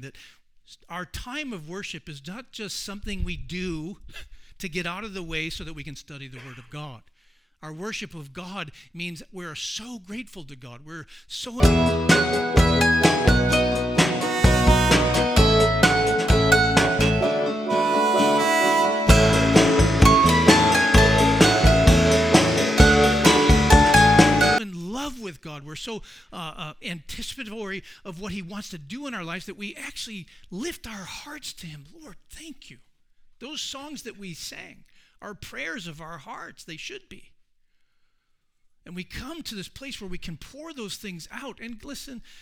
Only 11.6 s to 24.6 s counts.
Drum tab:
CC |----------------|----------------|----------------|----------------|
RD |----------------|----------------|----------------|----------------|
HH |x-x-x-x-x-x-x-x-|x-x-x-x-x-x-x-x-|x-x-x-x-x-x-x-x-|----------------|
SD |----o-------o---|----o-------o-o-|----o--o----o-o-|----------------|
BD |o-------o-----o-|--------o-o-----|o-------o-------|----------------|

CC |x---------------|----------------|----------------|
RD |--x-x-x-x-x-x-x-|x-x-x-x-x-x-x-x-|x-x-x-x-x-x-x-x-|
HH |----------------|----------------|----------------|
SD |----o-------o---|----o-------o---|----o----o--o---|
BD |o-----o-o-------|o-----o-o-------|o-----o-o-------|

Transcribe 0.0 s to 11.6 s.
that our time of worship is not just something we do to get out of the way so that we can study the Word of God. Our worship of God means we're so grateful to God. We're so